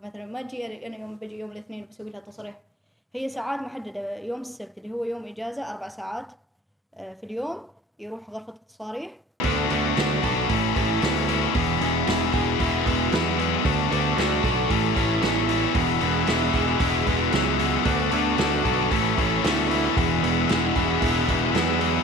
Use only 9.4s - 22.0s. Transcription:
<<
  \new Staff \with { instrumentName = "Tonewheel organ" } { \time 4/4 \key e \mixolydian \tempo 4 = 114 << { r1 | r1 | r1 | <gis' e'''>1 |
<b' d'''>2 <b' cis'''>2 | <gis' e'''>1 | } \\ { r1 | r1 | r1 | fis''1~ |
fis''2 a''2 | fis''1 | } >> }
  \new Staff \with { instrumentName = "Overdriven electric guitar" } { \time 4/4 \key e \mixolydian d8 b8 fis'8 a'8 a8 e'8 b8 e'8 | e8 b8 e'8 gis'8 e'8 b8 fis8 b8 | d8 b8 fis'8 a'8 a8 e'8 b8 e'8 | e8 b8 e'8 gis'8 e'8 b8 fis8 b8 |
d8 b8 fis'8 a'8 a8 e'8 b8 e'8 | e8 b8 e'8 gis'8 e'8 b8 fis8 b8 | }
  \new Staff \with { instrumentName = "Distorted electric guitar" } { \time 4/4 \key e \mixolydian <d a d' fis'>8 <a d' fis'>8 <d a d' fis'>8 <a d' fis'>8 <a, e a cis' e'>8 <a cis' e'>8 <e a cis' e'>8 <a cis' e'>8 | <e, b, e gis b e'>8 <e gis b e'>8 <e, b, e gis b e'>8 <e gis b e'>8 <e, b, e gis b e'>8 <e gis b e'>8 <e gis b e'>8 <e gis b e'>8 | <d a d' fis'>8 <a d' fis'>8 <d a d' fis'>8 <a d' fis'>8 <a, e a cis' e'>8 <a cis' e'>8 <e a cis' e'>8 <a cis' e'>8 | <e, b, e gis b e'>8 <e gis b e'>8 <e, b, e gis b e'>8 <e gis b e'>8 <e, b, e gis b e'>8 <e gis b e'>8 <e gis b e'>8 <e gis b e'>8 |
<d a d' fis'>8 <a d' fis'>8 <d a d' fis'>8 <a d' fis'>8 <a, e a cis' e'>8 <a cis' e'>8 <e a cis' e'>8 <a cis' e'>8 | <e, b, e gis b e'>8 <e gis b e'>8 <e, b, e gis b e'>8 <e gis b e'>8 <e, b, e gis b e'>8 <e gis b e'>8 <e gis b e'>8 <e gis b e'>8 | }
  \new Staff \with { instrumentName = "Picked electric bass" } { \clef bass \time 4/4 \key e \mixolydian d,8 d,8 d,8 b,,8 a,,8 a,,8 d,4 | e,,8 e,,8 e,,8 e,,8 e,,8 e,,8 e,4 | d,8 d,8 d,8 b,,8 a,,8 a,,8 a,,4 | e,,8 e,,8 e,,8 e,,8 e,,8 e,,8 cis,4 |
d,8 d,8 d,8 b,,8 a,,8 a,,8 d,4 | e,,8 e,,8 e,,8 e,,8 e,,8 e,,8 e,4 | }
  \new DrumStaff \with { instrumentName = "Drums" } \drummode { \time 4/4 <hho bd>8 hho8 <hho sn>8 <hho bd>8 <hho bd>8 <hho bd>8 <hho sn>8 hho8 | <hho bd>8 hho8 <hho sn>8 <hho bd>8 <hho bd>8 <hho bd>8 <hho sn>8 hho8 | <hho bd>8 hho8 <hho sn>8 <hho bd>8 <hho bd>8 <hho bd>8 <hho sn>8 hho8 | <hho bd>8 hho8 <hho sn>8 <hho bd>8 <hho bd>8 <hho bd>8 <hho sn>8 hho8 |
<hho bd>8 hho8 <hho sn>8 <hho bd>8 <hho bd>8 <hho bd>8 <hho sn>8 hho8 | <hho bd>8 hho8 <hho sn>8 <hho bd>8 <hho bd>8 <hho bd>8 <hho sn>8 hho8 | }
>>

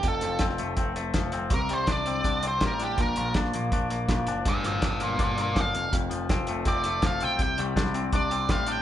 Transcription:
<<
  \new Staff \with { instrumentName = "Lead electric guitar" } { \time 4/4 \key f \mixolydian \tempo 4 = 163 a'4 r2. | bes'8 c''8 d''4. c''8 bes'8 g'8 | bes'4 r2. | <d'' f''>8 <d'' f''>8 <d'' f''>8 <bes' d''>8 <bes' d''>8 <bes' d''>8 f''4 |
r2 d''4 f''8 g''8 | g''8 r4. d''4 f''8 g''8 | }
  \new Staff \with { instrumentName = "Clean electric guitar" } { \time 4/4 \key f \mixolydian f,8 f8 c'8 a8 c'8 a8 f8 c'8 | c8 g8 d'8 c'8 d'8 c'8 g8 d'8 | bes,8 f8 d'8 bes8 d'8 bes8 f8 d'8 | g,8 f8 d'8 bes8 d'8 bes8 f8 f,8 |
f,8 f8 c'8 a8 c'8 a8 f8 c'8 | c8 g8 d'8 c'8 d'8 c'8 g8 d'8 | }
  \new Staff \with { instrumentName = "Picked electric bass" } { \clef bass \time 4/4 \key f \mixolydian f,,8 f,,8 f,,8 f,,8 f,,4 f,,8 f,,8 | c,8 c,8 c,4 c,4 a,,4 | bes,,8 bes,,8 bes,,8 bes,,8 bes,,4 bes,,8 fis,,8 | g,,8 g,,8 g,,4 g,,4 g,,8 f,,8 |
f,,8 f,,8 f,,8 f,,8 f,,4 f,,8 b,,8 | c,8 c,8 c,4 c,4 a,,4 | }
  \new DrumStaff \with { instrumentName = "Drums" } \drummode { \time 4/4 <hh bd>8 <hh sn>8 <hh bd sn>16 sn16 hh8 <hh bd>8 hh8 <hh bd sn>8 hh8 | <hh bd>8 hh8 <hh bd sn>8 hh8 <hh bd>8 hh8 <hh bd sn>8 hh8 | <hh bd>8 hh8 <hh bd sn>16 sn16 hh8 <hh bd>8 hh8 <hh bd sn>8 hh8 | <hh bd>8 <hh sn>8 <hh bd sn>8 hh8 <hh bd>8 hh8 <hh bd sn>8 hh8 |
<hh bd>8 hh8 <hh bd sn>8 hh8 <hh bd>8 hh8 <hh bd sn>8 hh8 | <hh bd>8 hh8 <hh bd sn>16 sn16 hh8 <hh bd>8 hh8 <hh bd sn>8 hh8 | }
>>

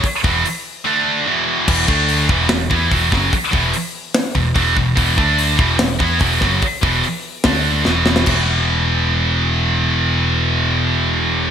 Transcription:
<<
  \new Staff \with { instrumentName = "Distorted electric guitar" } { \clef bass \time 4/4 \key d \mixolydian \tempo 4 = 146 r8 <e, b, e>8 r4 <d a d'>4 <e, b, e>4 | <e, b, e>8 <d a d'>4 <e, b, e>8 <e, b,>8 <e b e'>8 <e, b, e>8 <fis, cis fis>8 | r8 <e, b, e>8 r4. <e, b,>8 <e, b, e>8 <e, b,>8 | <e, b, e>8 <d a d'>4 <e, b, e>8 <e, b,>8 <e b e'>8 <e, b, e>8 <fis, cis fis>8 |
r8 <e, b, e>8 r4 <d a d'>4 <e, b, e>4 | <e, b, e>1~ | <e, b, e>1 | }
  \new Staff \with { instrumentName = "Picked electric bass" } { \clef bass \time 4/4 \key d \mixolydian r8 e,,8 r2. | e,,8 d,4 e,,8 e,,8 e,8 e,,8 fis,,8 | r8 e,,8 r4. e,,8 e,,8 e,,8 | e,,8 d,4 e,,8 e,,8 e,8 e,,8 fis,,8 |
r8 e,,8 r4 d,4 e,,4 | e,,1~ | e,,1 | }
  \new DrumStaff \with { instrumentName = "Drums" } \drummode { \time 4/4 <hho bd>8 bd8 hho4 r4 r4 | <cymc bd>8 bd8 hho8 bd8 <hho sn>8 bd8 <hho bd>8 <bd sn>8 | <hho bd>8 bd8 hho4 <hho sn>8 bd8 <hho bd>8 bd8 | <hho bd>8 bd8 hho8 bd8 <hho sn>8 bd8 <hho bd>8 <bd sn>8 |
<hho bd>8 bd8 hho4 <hho bd sn>4 sn8 sn16 sn16 | <cymc bd>4 r4 r4 r4 | r4 r4 r4 r4 | }
>>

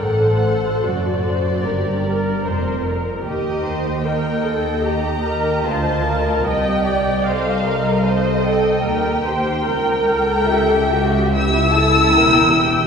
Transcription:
<<
  \new Staff \with { instrumentName = "Violin section" } { \time 4/4 \key c \dorian \tempo 4 = 75 fis''4 d''2~ d''8 r8 | ees''4 g''4 bes''4 a''4 | g''4 f''4 ees''4. r8 | g''2 e'''2 | }
  \new Staff \with { instrumentName = "Viola section" } { \time 4/4 \key c \dorian a'4 fis'4 g'8 bes'8 c''8 bes'8 | g'8 c''8 bes'8 a'8 g'8 bes'8 c''8 bes'8 | ees''8 d''8 c''8 bes'8 c''8 a'8 bes'8 c''8 | ais'4 a'8 g'8 g'8 a'8 ais'8 g'8 | }
  \new Staff \with { instrumentName = "Violin section" } { \time 4/4 \key c \dorian << { c''2 bes'2 | bes'4 ees''2. | ees''8 ees''4. c''8 g''4.~ | g''4 e''4 e''8 a''8 g''8 g''8 | } \\ { a'4 a'8 c''8 bes'2 | g'4 bes'8 a'8 g'8 g'8 f'4 | g'4 a'2 g'4 | ais'8 a'8 g'8 fis'8 e'2 | } >> }
  \new Staff \with { instrumentName = "Cello section" } { \clef bass \time 4/4 \key c \dorian a,4 fis,4 g,4 f,4 | ees,2. d,4 | c,2. ees,4 | cis,2. e,4 | }
  \new Staff \with { instrumentName = "Double bass section" } { \clef bass \time 4/4 \key c \dorian a,,4 fis,,4 g,,4 f,,4 | ees,2. d,4 | c,2. ees,4 | cis,2. e,,4 | }
>>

